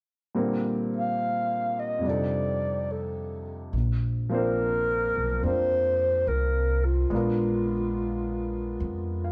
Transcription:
0.35 A#2 D3 G3 C4 A#4
0.96 F5
1.79 D#5
1.99 F2 C3 G3
2.06 D4 D#4 D5
2.10 A4
2.92 A4
3.73 A#1
4.29 F3 A#3 C4 D4
4.33 A#4 C5
5.15 B1
5.43 F2 C4 D4 F4 A#4 C5
6.27 C2 A#4
6.85 F4
7.10 A#1 G#3 B3 D4 F4
7.15 A#4
8.80 F2
9.24 F5

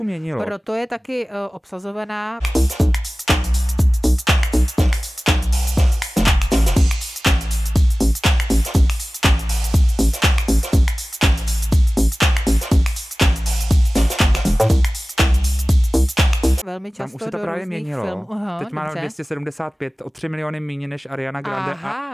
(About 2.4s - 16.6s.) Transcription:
2.45 finger snap, cabasa
2.55 C2, open hi-hat, shaker
2.70 snare, closed hi-hat, cabasa
2.80 B1, kick, cabasa, shaker
2.94 finger snap, closed hi-hat, cabasa
3.05 open hi-hat, shaker
3.19 closed hi-hat, cabasa
3.29 B1, kick, snare, clap, cabasa, shaker
3.44 closed hi-hat, cabasa
3.54 open hi-hat, shaker
3.69 closed hi-hat, cabasa
3.79 kick, cabasa, shaker
3.94 closed hi-hat, cabasa
4.04 B1, open hi-hat, shaker
4.18 closed hi-hat, cabasa
4.28 kick, snare, clap, cabasa, shaker
4.43 finger snap, cabasa
4.53 B1, open hi-hat, shaker
4.68 closed hi-hat, cabasa
4.78 B1, kick, snare, cabasa, shaker
4.93 finger snap, closed hi-hat, open hi-hat, cabasa
5.03 open hi-hat, shaker
5.18 closed hi-hat, cabasa
5.27 B1, kick, snare, clap, cabasa, shaker
5.42 closed hi-hat, cabasa
5.52 open hi-hat
5.67 closed hi-hat, cabasa
5.77 kick, snare, cabasa, shaker
5.92 closed hi-hat, cabasa
6.02 finger snap, open hi-hat, shaker
6.16 F1, snare, closed hi-hat, cabasa, shaker
6.26 kick, clap, cabasa
6.42 finger snap, closed hi-hat, cabasa, shaker
6.51 A1, snare, open hi-hat, shaker
6.66 F1, snare, closed hi-hat, cabasa, shaker
6.76 A1, kick, ride, crash, cabasa, shaker
6.91 finger snap, closed hi-hat, cabasa
7.01 open hi-hat, shaker
7.16 closed hi-hat, cabasa
7.26 A1, kick, snare, clap, ride, cabasa, shaker
7.41 closed hi-hat, cabasa
7.51 open hi-hat, shaker
7.66 closed hi-hat, cabasa
7.76 kick, ride, cabasa, shaker
7.90 closed hi-hat, cabasa
8.00 A1, open hi-hat, shaker
8.15 closed hi-hat, cabasa
8.24 kick, snare, clap, ride, cabasa, shaker
8.40 finger snap, cabasa
8.50 A1, open hi-hat, shaker
8.65 snare, closed hi-hat, cabasa
8.74 A1, kick, ride, cabasa, shaker
8.90 finger snap, open hi-hat, cabasa
9.00 open hi-hat, shaker
9.14 closed hi-hat, cabasa
9.24 A1, kick, snare, clap, ride, cabasa, shaker
9.39 closed hi-hat, cabasa
9.49 open hi-hat
9.64 closed hi-hat, cabasa
9.74 kick, ride, cabasa, shaker
9.89 closed hi-hat, cabasa
9.99 A1, open hi-hat, shaker
10.13 snare, closed hi-hat, cabasa
10.23 kick, snare, clap, ride, cabasa, shaker
10.38 finger snap, cabasa
10.48 A1, open hi-hat, shaker
10.63 snare, closed hi-hat, cabasa
10.73 A1, kick, ride, cabasa, shaker
10.88 finger snap, closed hi-hat, cabasa
10.98 open hi-hat, shaker
11.13 closed hi-hat, cabasa
11.22 A1, kick, snare, clap, ride, cabasa, shaker
11.37 closed hi-hat, cabasa
11.47 open hi-hat, shaker
11.62 closed hi-hat, cabasa
11.72 kick, ride, cabasa, shaker
11.87 closed hi-hat, cabasa
11.97 A1, open hi-hat, shaker
12.12 closed hi-hat, cabasa
12.21 kick, snare, clap, ride, cabasa, shaker
12.37 finger snap, cabasa
12.47 A1, open hi-hat, shaker
12.61 snare, closed hi-hat, cabasa
12.71 A1, kick, ride, cabasa, shaker
12.86 finger snap, open hi-hat, cabasa
12.96 open hi-hat, shaker
13.11 closed hi-hat, cabasa
13.21 A1, kick, snare, clap, ride, cabasa, shaker
13.36 closed hi-hat, cabasa
13.46 open hi-hat
13.61 closed hi-hat, cabasa
13.71 kick, ride, cabasa, shaker
13.85 closed hi-hat, cabasa
13.95 A1, snare, open hi-hat, shaker
14.10 snare, closed hi-hat, cabasa, shaker
14.20 G1, kick, snare, clap, ride, cabasa, shaker
14.34 finger snap, snare, cabasa, shaker
14.45 E1, open hi-hat, shaker
14.60 A2, snare, closed hi-hat, cabasa
14.70 C2, kick, ride, cabasa, shaker
14.85 finger snap, closed hi-hat, cabasa
14.95 open hi-hat, shaker
15.09 closed hi-hat, cabasa
15.18 C2, kick, snare, clap, ride, cabasa, shaker
15.34 closed hi-hat, cabasa
15.44 open hi-hat, shaker
15.59 closed hi-hat, cabasa
15.69 kick, ride, cabasa, shaker
15.84 closed hi-hat, cabasa
15.94 C2, open hi-hat, shaker
16.09 closed hi-hat, cabasa
16.18 kick, snare, clap, ride, cabasa, shaker
16.33 finger snap, cabasa
16.43 C2, open hi-hat, shaker
16.57 snare, closed hi-hat

